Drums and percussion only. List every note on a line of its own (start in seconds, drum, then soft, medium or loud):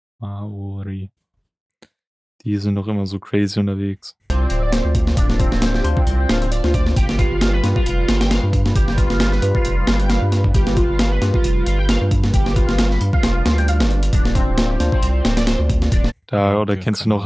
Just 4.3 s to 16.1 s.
4.50 closed hi-hat medium
4.72 snare loud
4.72 closed hi-hat medium
4.95 kick medium
4.95 closed hi-hat medium
5.07 snare medium
5.17 kick loud
5.17 closed hi-hat medium
5.30 snare soft
5.40 kick medium
5.40 closed hi-hat medium
5.52 snare medium
5.62 snare loud
5.62 closed hi-hat medium
5.74 snare soft
5.84 closed hi-hat medium
5.97 kick loud
6.07 closed hi-hat medium
6.29 snare loud
6.29 closed hi-hat medium
6.42 closed hi-hat soft
6.52 closed hi-hat medium
6.64 snare medium
6.74 kick loud
6.74 closed hi-hat medium
6.86 snare soft
6.96 kick loud
6.96 closed hi-hat medium
7.09 snare medium
7.19 kick medium
7.19 closed hi-hat medium
7.41 snare loud
7.41 closed hi-hat medium
7.64 snare medium
7.64 closed hi-hat medium
7.76 kick loud
7.86 closed hi-hat medium
8.09 snare loud
8.09 closed hi-hat medium
8.21 snare loud
8.21 closed hi-hat medium
8.31 snare loud
8.31 closed hi-hat medium
8.53 kick loud
8.53 closed hi-hat medium
8.66 snare medium
8.76 kick loud
8.76 closed hi-hat medium
8.88 snare medium
8.98 kick medium
8.98 closed hi-hat medium
9.10 snare medium
9.20 snare loud
9.20 closed hi-hat medium
9.32 snare soft
9.42 closed hi-hat medium
9.55 kick medium
9.65 closed hi-hat medium
9.87 snare loud
9.87 closed hi-hat medium
10.00 closed hi-hat soft
10.10 snare loud
10.10 closed hi-hat medium
10.32 snare soft
10.32 closed hi-hat medium
10.44 kick medium
10.54 kick loud
10.54 closed hi-hat medium
10.67 snare medium
10.77 kick medium
10.77 closed hi-hat medium
10.99 snare loud
10.99 closed hi-hat medium
11.22 snare medium
11.22 closed hi-hat medium
11.34 kick loud
11.44 closed hi-hat medium
11.66 closed hi-hat medium
11.89 snare loud
11.89 closed hi-hat medium
12.11 kick loud
12.11 closed hi-hat medium
12.24 snare medium
12.34 kick loud
12.34 closed hi-hat medium
12.46 snare medium
12.56 kick medium
12.56 closed hi-hat medium
12.69 snare medium
12.79 snare loud
12.79 closed hi-hat loud
12.91 snare soft
13.01 closed hi-hat medium
13.13 kick loud
13.23 snare loud
13.23 closed hi-hat medium
13.46 snare loud
13.46 closed hi-hat medium
13.58 closed hi-hat soft
13.68 closed hi-hat medium
13.80 snare loud
13.80 closed hi-hat medium
13.91 closed hi-hat soft
14.03 closed hi-hat medium
14.13 kick loud
14.13 closed hi-hat medium
14.25 snare medium
14.35 kick loud
14.35 closed hi-hat medium
14.58 snare loud
14.58 closed hi-hat medium
14.80 snare soft
14.80 closed hi-hat medium
14.92 kick loud
15.03 closed hi-hat medium
15.25 snare loud
15.25 closed hi-hat medium
15.37 snare loud
15.37 closed hi-hat medium
15.47 snare loud
15.47 closed hi-hat medium
15.70 kick loud
15.70 closed hi-hat medium
15.82 snare medium
15.92 kick loud
15.92 closed hi-hat loud
16.04 snare medium